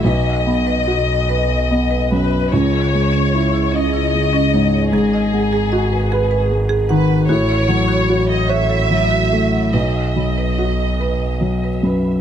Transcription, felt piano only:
X:1
M:6/8
L:1/8
Q:3/8=49
K:Bmix
V:1 name="Felt piano" clef=bass
B,,, B, F B B, F,, | C,, G, E d G, G,, | G,, G, F B G, D, | A,, F, F c F, A, |
B,,, F, F B F, [F,,B] |]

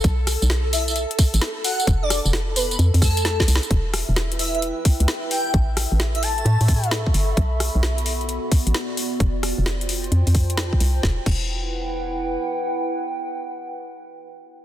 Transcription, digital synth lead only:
X:1
M:4/4
L:1/16
Q:"Swing 16ths" 1/4=131
K:Edor
V:1 name="Digital synth lead"
z6 e e z6 f2 | z d2 z3 B B z2 A3 z3 | z6 e e z6 g2 | z4 z e a6 z4 |
z16 | z16 | z16 | z16 |]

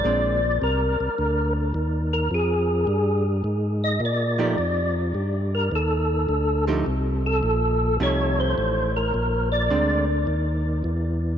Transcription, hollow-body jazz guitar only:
X:1
M:4/4
L:1/8
Q:"Swing" 1/4=105
K:Fdor
V:1 name="Hollow-body jazz guitar"
[A,CD] z6 z | z6 z [F,=A,EG] | z6 z [F,=A,EG] | z4 [F,=A,EG]3 z |
z2 [A,CD] z4 z |]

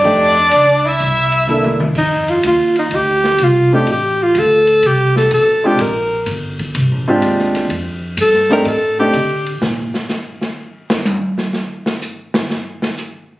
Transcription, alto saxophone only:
X:1
M:4/4
L:1/16
Q:"Swing" 1/4=125
K:Bb
V:1 name="Alto saxophone"
d6 =e8 z2 | E2 F2 F2 E2 G4 F2 G2 | G2 F2 A4 G2 A2 A2 G2 | B4 z12 |
z4 A2 B2 A2 G4- G z | z16 | z16 |]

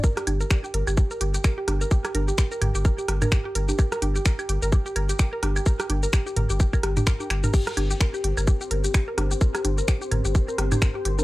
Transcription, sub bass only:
X:1
M:4/4
L:1/16
Q:"Swing 16ths" 1/4=128
K:Cdor
V:1 name="Sub bass" clef=bass
z2 G,,, z3 G,,, G,,, z2 G,,, z3 G,,, z | z2 G,,, z3 G,,, G,,, z2 G,,, z3 G,,, z | z2 G,,, z3 G,,, G,,, z2 G,,, z3 G,,, z | z2 G,,, z3 G,,, G,,, z2 G,,, z3 G,,, z |
z2 G,,, z3 G,,, G,,, z2 G,,, z3 G,,, z | z2 G,,, z3 G,,, G,,, z2 G,,, z3 G,,, z |]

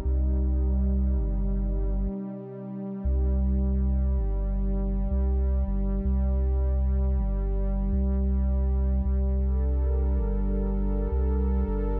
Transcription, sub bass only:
X:1
M:4/4
L:1/16
Q:1/4=80
K:Cdor
V:1 name="Sub bass" clef=bass
C,,6 G,,,4- G,,, z4 z | C,,6 G,,,4- G,,, C,,3 G,,,2 | C,,6 G,,,4 C,,6 | C,,6 G,,,4- G,,, C,,3 G,,,2 |]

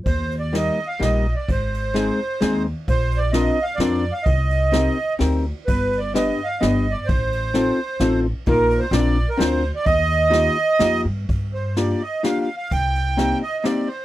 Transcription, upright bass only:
X:1
M:3/4
L:1/8
Q:1/4=129
K:Eb
V:1 name="Upright bass" clef=bass
E,,4 B,,,2 | A,,,4 E,,2 | B,,,4 F,,2 | C,,4 D,,2 |
G,,,4 G,,,2 | =A,,,4 A,,,2 | B,,,2 B,,,2 D,,2 | E,,4 F,, G,, |
[K:Gm] G,,4 z2 | C,,4 z2 |]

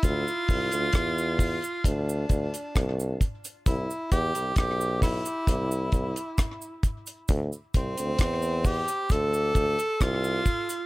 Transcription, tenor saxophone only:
X:1
M:4/4
L:1/8
Q:1/4=66
K:Ddor
V:1 name="Tenor saxophone"
F4 D3 z | E G G E4 z | z C2 G A2 F2 |]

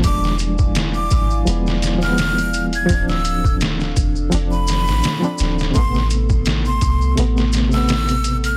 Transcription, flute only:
X:1
M:4/4
L:1/16
Q:"Swing 16ths" 1/4=84
K:Am
V:1 name="Flute"
d'2 z3 d'3 z3 f'4 ^g'- | ^g' e'3 z4 z b6 z | c'2 z3 c'3 z3 e'4 f' |]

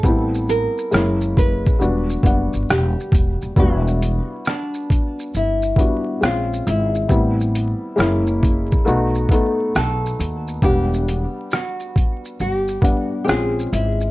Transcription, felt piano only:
X:1
M:4/4
L:1/8
Q:"Swing 16ths" 1/4=68
K:Em
V:1 name="Felt piano"
[G,B,CE]2 [^G,^A,^CE]2 [=G,B,DF] [G,B,Df]2 z | [G,B,DF]3 z2 [G,B,DF] [^G,^B,^C^E]2 | [G,B,CE]2 [^G,^A,^CE]2 [=A,B,^DF] [A,B,DA]2 z | [G,B,Df]3 z2 [G,B,Df] [^G,^B,^C^E]2 |]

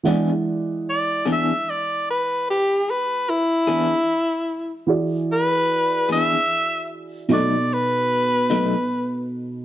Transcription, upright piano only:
X:1
M:12/8
L:1/8
Q:3/8=50
K:Emix
V:1 name="Upright piano"
[E,G,df]12 | [E,FGd]6 [B,,^DAc']6 |]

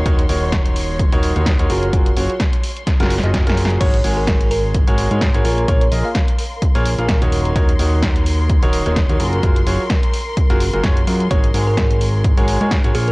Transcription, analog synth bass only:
X:1
M:4/4
L:1/16
Q:"Swing 16ths" 1/4=128
K:Abmix
V:1 name="Analog synth bass" clef=bass
E,,,2 E,,,6- E,,, E,,,2 E,,2 E,, G,,,2 | G,,,2 G,,, z6 G,,,2 G,,,2 G,,,3 | A,,,2 A,,,6- A,,, A,,,2 A,,2 A,,, B,,,2 | B,,,2 B,,, z6 B,,,2 B,,,2 E,,,3 |
E,,,2 E,,,6- E,,, E,,,2 E,,,2 E,, G,,,2 | G,,,2 G,,, z6 G,,,2 G,,, G,,,2 G,,2 | A,,,2 A,,,6- A,,, A,,,2 A,,2 A,,, B,,,2 |]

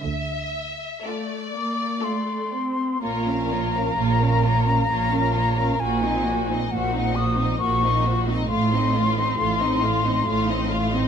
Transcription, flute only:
X:1
M:3/4
L:1/8
Q:1/4=66
K:Dm
V:1 name="Flute"
z3 d' c'2 | [K:Bbm] b6 | a2 g e' d' z | c'6 |]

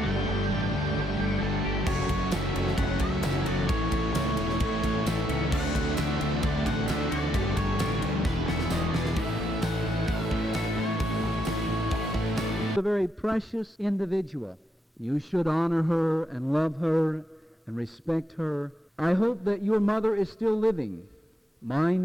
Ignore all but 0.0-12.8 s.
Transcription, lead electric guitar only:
X:1
M:4/4
L:1/8
Q:1/4=132
K:Amix
V:1 name="Lead electric guitar"
g6 A2 | c2 e2 f e2 d | c6 e2 | f2 e2 d f e d- |
d c2 z B e d2 | [K:A] e2 f2 e3 c- | c4- c z d2 |]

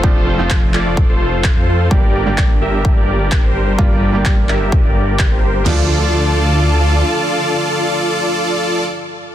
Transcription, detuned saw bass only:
X:1
M:4/4
L:1/16
Q:1/4=128
K:Dm
V:1 name="Detuned saw bass" clef=bass
F,,,3 F,,,3 F,,,3 F,,,4 F,,3 | G,,,3 G,,,3 G,,,3 G,,,4 G,,,3 | G,,,3 G,,,3 G,,,3 G,,,4 G,,,3 | D,,12 z4 |
z16 |]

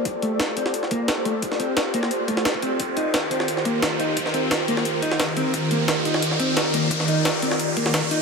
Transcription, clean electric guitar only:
X:1
M:4/4
L:1/8
Q:1/4=175
K:Eblyd
V:1 name="Clean electric guitar"
z A, z C z B, z A, | z C z B, z A, z C | z E z C z B, z E | z C z B, z E z C |
z B, z E z C z B, | z E z C z B, z E |]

